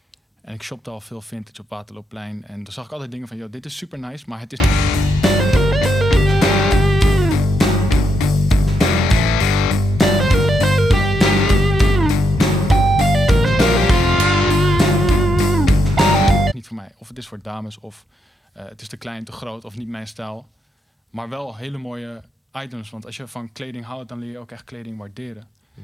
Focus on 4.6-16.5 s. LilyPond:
<<
  \new Staff \with { instrumentName = "Lead electric guitar" } { \time 4/4 \key g \minor \tempo 4 = 100 r4 d''16 c''16 bes'16 d''16 c''16 bes'16 g'4.~ | g'8 r2. r8 | r4 d''16 c''16 bes'16 d''16 c''16 bes'16 g'4.~ | g'8 r4 g''8 f''16 d''16 bes'16 c''16 bes'16 g'16 f'8~ |
f'2~ f'8 r8 bes''16 g''16 f''16 d''16 | }
  \new Staff \with { instrumentName = "Distorted electric guitar" } { \clef bass \time 4/4 \key g \minor <g, d g>8 <g, d>8 <g, d>8 <g, d>8 <g, d>8 <g, d>8 <g, d g>8 <g, d>8 | <g, d>8 <g, d>8 <g, d>8 <g, d>8 <g, d>8 <g, d>8 <g, d g>8 <a, e a>8 | <g, d g>8 <g, d>8 <g, d>8 <g, d>8 <g, d>8 <g, d>8 <g, d g>8 <g, d>8 | <g, d>8 <g, d>8 <g, d>8 <g, d>8 <g, d>8 <g, d>8 <bes, f bes>8 <f, c f>8 |
<g, d g>8 <g, d>8 <g, d>8 <g, d>8 <g, d>8 <g, d>8 <g, d g>8 <g, d>8 | }
  \new Staff \with { instrumentName = "Fingered electric bass" } { \clef bass \time 4/4 \key g \minor g,,8 g,,8 g,,8 g,,8 g,,8 g,,8 g,,8 g,,8 | g,,8 g,,8 g,,8 g,,8 g,,8 g,,8 f,,8 a,,8 | g,,8 g,,8 g,,8 g,,8 g,,8 g,,8 g,,8 g,,8 | g,,8 g,,8 g,,8 g,,8 g,,8 a,,8 bes,,8 f,,8 |
g,,8 g,,8 g,,8 g,,8 g,,8 g,,8 g,,8 g,,8 | }
  \new DrumStaff \with { instrumentName = "Drums" } \drummode { \time 4/4 <cymc bd>8 hho8 <hho sn>8 <hho bd>8 hho8 <hho bd>16 sn16 <hho sn>16 sn16 <hho bd>8 | <hho bd>8 hho8 <hho sn>8 <hho bd>8 hho8 <hho bd>16 sn16 <hho sn>16 sn16 <hho bd>8 | hho8 hho8 <hho sn>8 <hho bd>8 hho8 <hho bd>8 <hho sn>16 sn16 <hho bd>8 | <hho bd>8 hho8 <hho sn>8 <hho bd>8 hho8 <hho bd>16 sn16 <hho sn>8 <hho bd>8 |
cymc8 hho8 <hho sn>8 <hho bd>8 hho8 <hho bd>16 sn16 <hho sn>16 sn16 <hho bd>8 | }
>>